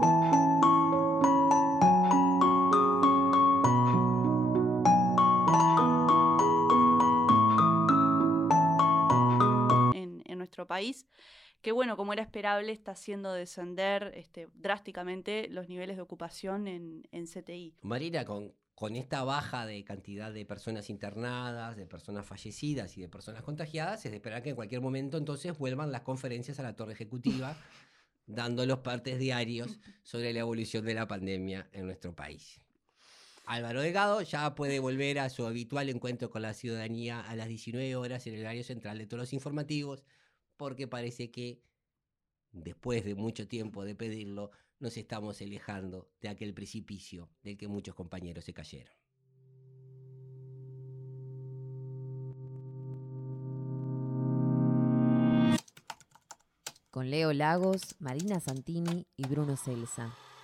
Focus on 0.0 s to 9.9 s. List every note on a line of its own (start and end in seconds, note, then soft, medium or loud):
0.02 1.78 E3 medium
0.02 0.16 A5 medium
0.31 1.20 C#4 soft
0.31 0.64 A5 medium
0.62 1.78 E4 soft
0.62 1.18 C#6 medium
0.92 1.79 C#5 soft
1.21 1.80 C#4 medium
1.21 1.51 B5 medium
1.51 1.79 A5 medium
1.81 3.59 F#3 medium
1.81 2.10 G#5 medium
2.11 3.01 C#4 soft
2.11 2.39 B5 medium
2.41 3.59 F#4 soft
2.41 2.73 C#6 medium
2.71 3.60 G#4 medium
2.71 3.04 D#6 medium
3.02 3.61 C#4 soft
3.02 3.32 C#6 medium
3.33 3.64 C#6 medium
3.64 5.44 B2 medium
3.64 4.90 B5 medium
3.93 4.85 F#3 soft
4.24 5.44 D#4 soft
4.55 5.45 F#4 soft
4.85 5.46 F#3 soft
4.85 5.14 G#5 medium
5.18 5.49 C#6 medium
5.47 7.26 E3 medium
5.47 5.54 B5 medium
5.54 5.61 A5 medium
5.60 5.76 B5 medium
5.77 6.70 B3 soft
5.77 6.10 D#6 medium
6.09 7.27 E4 soft
6.09 6.40 C#6 medium
6.39 7.28 G#4 soft
6.39 6.53 B5 medium
6.70 7.29 B3 soft
6.70 7.01 C#6 medium
7.00 7.31 B5 medium
7.29 9.06 A2 medium
7.29 7.61 C#6 loud
7.58 8.48 E3 soft
7.58 7.90 D#6 medium
7.89 9.06 C#4 soft
7.89 8.52 E6 medium
8.20 9.08 E4 medium
8.50 9.09 E3 soft
8.50 8.82 A5 medium
8.79 9.11 C#6 medium
9.10 9.69 B2 medium
9.10 9.41 B5 medium
9.40 9.70 G#3 soft
9.40 9.68 D#6 medium
9.70 9.92 B2 medium
9.70 9.92 C#6 medium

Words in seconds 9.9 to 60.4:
en, en, nuestro país, que bueno, como era esperable, está haciendo descender este, drásticamente los niveles de ocupación en, en CTI. Marina, con, con esta baja de cantidad de personas internadas, de personas fallecidas y de personas contagiadas, es de esperar que en cualquier momento entonces vuelvan las conferencias a la torre ejecutiva dando los partes diarios sobre la evolución de la pandemia en nuestro país. Álvaro Delgado ya puede volver a su habitual encuentro con la ciudadanía a las 19 horas en el horario central de todos los informativos, porque parece que después de mucho tiempo de pedirlo, nos estamos alejando de aquel precipicio del que muchos compañeros se cayeron. Con Leo Lagos, Marina Santini y Bruno Celsa.